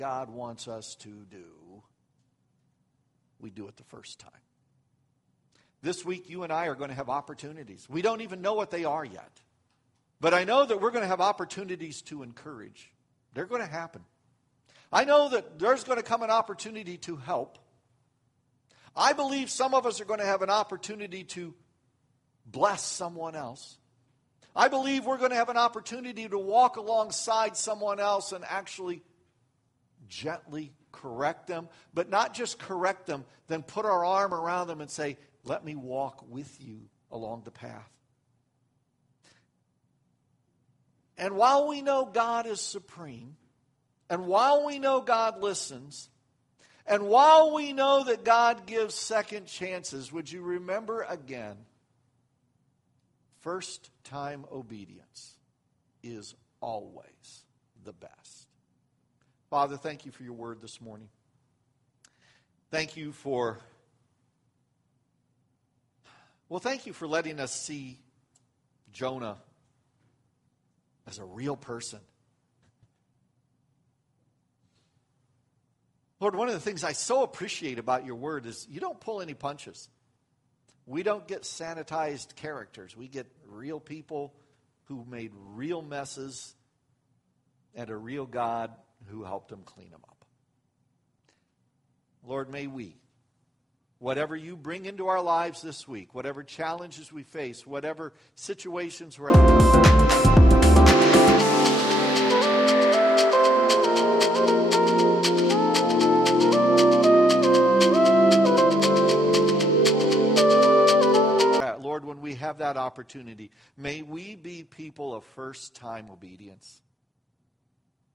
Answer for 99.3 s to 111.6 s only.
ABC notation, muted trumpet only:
X:1
M:4/4
L:1/16
Q:"Swing 16ths" 1/4=117
K:Am
V:1 name="Muted trumpet"
c12 z4 | A4 A3 B d4 e3 c- | c3 _B4 c B2 B4 z2 | A4 A3 _B d4 _e3 c- |
c3 e4 B c2 c4 z2 | z6 d4- d B A2 _B2 |]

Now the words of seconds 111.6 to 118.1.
at, Lord, when we have that opportunity, may we be people of first time obedience.